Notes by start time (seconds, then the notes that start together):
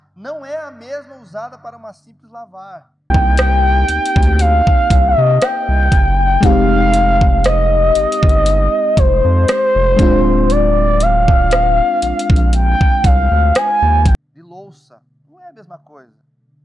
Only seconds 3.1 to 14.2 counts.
Already playing: C2 A#3 C4 D#4 G4 G5
3.14 kick
3.37 cross-stick, closed hi-hat
3.88 D2, closed hi-hat
4.06 closed hi-hat
4.16 D2, kick
4.23 closed hi-hat
4.39 F5, closed hi-hat
4.67 kick
4.90 C2, kick, closed hi-hat
5.09 D#5
5.18 C3
5.42 G5, cross-stick, closed hi-hat
5.68 C2
5.92 F#1, kick, closed hi-hat
6.40 F1 G#3 C4 D#4 F5, kick, closed hi-hat
6.46 G4
6.94 closed hi-hat
7.21 kick
7.44 D#5, cross-stick, closed hi-hat
7.95 G1, closed hi-hat
8.12 closed hi-hat
8.23 G1, kick
8.29 closed hi-hat
8.46 closed hi-hat
8.97 F1 C5, kick, closed hi-hat
9.24 F2
9.48 cross-stick, closed hi-hat
9.75 F1
9.96 D1 G#3 C4 D4, kick, closed hi-hat
10.02 F4
10.50 D5, closed hi-hat
11.00 F5, closed hi-hat
11.28 kick
11.51 cross-stick, closed hi-hat
12.02 A#1, closed hi-hat
12.19 closed hi-hat
12.30 A#1, kick
12.36 closed hi-hat
12.53 G5, closed hi-hat
12.81 kick
13.04 C2 F5, kick, closed hi-hat
13.31 D2
13.55 G#5, cross-stick, closed hi-hat
13.82 D#2
14.05 G#1 G5, kick, closed hi-hat